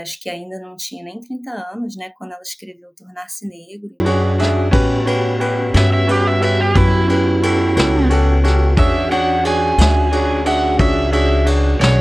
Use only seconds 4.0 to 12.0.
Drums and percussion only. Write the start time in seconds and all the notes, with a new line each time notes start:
4.06 ride
4.39 snare, ride
4.73 kick, ride
5.07 ride
5.41 ride
5.74 snare, ride
6.09 ride
6.42 ride
6.75 kick, ride
7.09 ride
7.43 ride
7.77 snare, ride
8.10 ride
8.44 snare, ride
8.77 kick, ride
9.11 ride
9.45 ride
9.78 snare, ride
10.12 ride
10.46 ride
10.79 kick, ride
11.13 ride
11.46 ride
11.81 snare, ride